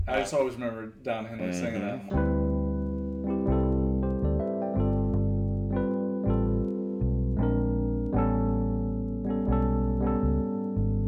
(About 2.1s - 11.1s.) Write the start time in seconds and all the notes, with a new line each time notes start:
2.11 D2 G3 C4
2.16 E4 B4
3.24 G3 C4
3.28 E4 G4
3.46 C2 G3 C4
3.50 E4 A4
3.64 E4 A4
4.03 G4 C5
4.22 D2 A4 D5
4.40 B4 E5
4.62 D5 G5
4.74 G1 G3 C4 F4
4.80 A4
5.13 G1
5.71 G3 C4
5.75 F4 B4
6.24 A1 G3 C4
6.28 F4 A4
7.01 B1
7.37 A#1 G#3 C4
7.41 D4 A#4
8.12 A1 G3 B3
8.16 C#4 A4
9.24 G3 B3
9.29 C#4 A4
9.47 B1 G3 B3
9.51 C#4 A4
10.01 G3 B3 C#4
10.07 A4
10.23 C#2
10.76 G#1